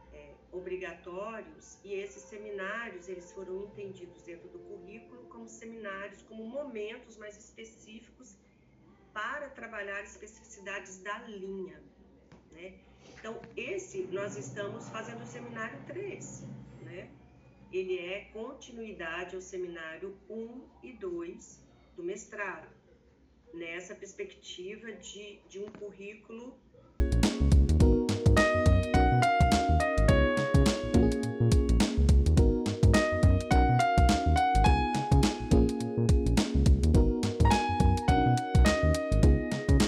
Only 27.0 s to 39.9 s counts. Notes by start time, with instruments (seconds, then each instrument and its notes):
Already playing: fm electric piano A#3 C#4 F4 G#4, grand piano C#5
27.12 analog synth bass A#1, closed hi-hat
27.23 snare, closed hi-hat
27.40 analog synth bass C#2
27.52 analog synth bass C#2, kick, closed hi-hat
27.69 analog synth bass D#2, closed hi-hat
27.80 analog synth bass G#1, fm electric piano B3 D#4 F#4 A#4, kick, closed hi-hat
28.09 analog synth bass G#2, snare, closed hi-hat
28.26 analog synth bass G#2, kick, closed hi-hat
28.37 grand piano D#5, snare, closed hi-hat
28.55 analog synth bass F#2
28.66 analog synth bass F#2, kick, closed hi-hat
28.83 closed hi-hat
28.94 analog synth bass B1, fm electric piano C#4 D#4 F#4 A#4, grand piano F#5, kick, closed hi-hat
29.12 analog synth bass B2
29.22 grand piano F5, closed hi-hat
29.40 analog synth bass B1, kick, closed hi-hat
29.52 analog synth bass D#2, snare, closed hi-hat
29.69 analog synth bass D#2
29.80 grand piano D#5, closed hi-hat
29.97 analog synth bass G#1, closed hi-hat
30.08 analog synth bass C#2, fm electric piano B3 D#4 F4 G#4, grand piano C#5, kick, closed hi-hat
30.37 analog synth bass C#3, snare, closed hi-hat
30.54 analog synth bass C#3, kick, closed hi-hat
30.66 snare, closed hi-hat
30.83 analog synth bass A#1
30.94 analog synth bass A#1, fm electric piano A#3 C#4 F4 F#4, kick, closed hi-hat
31.03 fm electric piano G#4
31.12 closed hi-hat
31.23 analog synth bass A#2, closed hi-hat
31.40 analog synth bass A#2
31.52 kick, closed hi-hat
31.69 analog synth bass A#1, closed hi-hat
31.80 snare, closed hi-hat
31.98 analog synth bass C#2
32.09 analog synth bass C#2, kick, closed hi-hat
32.26 analog synth bass D#2, closed hi-hat
32.37 analog synth bass G#1, fm electric piano B3 D#4 F#4 A#4, kick, closed hi-hat
32.66 analog synth bass G#2, snare, closed hi-hat
32.83 analog synth bass G#2, kick, closed hi-hat
32.94 grand piano D#5, snare, closed hi-hat
33.12 analog synth bass F#2
33.23 analog synth bass F#2, kick, closed hi-hat
33.41 closed hi-hat
33.51 analog synth bass B1, fm electric piano C#4 D#4 F#4 A#4, grand piano F#5, kick, closed hi-hat
33.69 analog synth bass B2
33.79 grand piano F5, closed hi-hat
33.98 analog synth bass B1, kick, closed hi-hat
34.09 analog synth bass D#2, snare, closed hi-hat
34.26 analog synth bass D#2
34.36 grand piano F#5, closed hi-hat
34.55 analog synth bass G#1, closed hi-hat
34.64 analog synth bass C#2, fm electric piano B3 D#4 F4 G#4, grand piano G#5, kick, closed hi-hat
34.95 analog synth bass C#3, snare, closed hi-hat
35.12 analog synth bass C#3, kick, closed hi-hat
35.23 snare, closed hi-hat
35.40 analog synth bass A#1
35.51 analog synth bass A#1, fm electric piano A#3 C#4 F4 G#4, kick, closed hi-hat
35.69 closed hi-hat
35.80 analog synth bass A#2, closed hi-hat
35.97 analog synth bass A#2
36.09 kick, closed hi-hat
36.26 analog synth bass A#1, closed hi-hat
36.37 snare, closed hi-hat
36.55 analog synth bass C#2
36.66 analog synth bass C#2, kick, closed hi-hat
36.83 analog synth bass D#2, closed hi-hat
36.94 analog synth bass G#1, fm electric piano B3 D#4 F#4 A#4, kick, closed hi-hat
37.23 analog synth bass G#2, snare, closed hi-hat
37.40 analog synth bass G#2, kick, closed hi-hat
37.45 grand piano A#5
37.50 grand piano G#5, snare, closed hi-hat
37.69 analog synth bass F#2
37.80 analog synth bass F#2, kick, closed hi-hat
37.97 closed hi-hat
38.08 analog synth bass B1, fm electric piano C#4 D4 F#4 A#4, grand piano F#5, kick, closed hi-hat
38.16 fm electric piano D#4
38.26 analog synth bass B2
38.37 closed hi-hat
38.55 analog synth bass B1, kick, closed hi-hat
38.65 analog synth bass D#2, grand piano D#5, snare, closed hi-hat
38.83 analog synth bass D#2
38.95 closed hi-hat
39.12 analog synth bass G#1, closed hi-hat
39.23 analog synth bass C#2, fm electric piano B3 D#4 F4 G#4, kick, closed hi-hat
39.52 analog synth bass C#3, snare, closed hi-hat
39.69 analog synth bass C#3, kick, closed hi-hat
39.80 snare, closed hi-hat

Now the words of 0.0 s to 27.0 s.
obrigatórios e esses seminários eles foram entendidos dentro do currículo como seminários, como momentos mais específicos para trabalhar especificidades da linha. Né? Então, esse nós estamos fazendo o seminário 3. Né? Ele é continuidade ao seminário 1 e 2 do mestrado, nessa perspectiva de, de um currículo,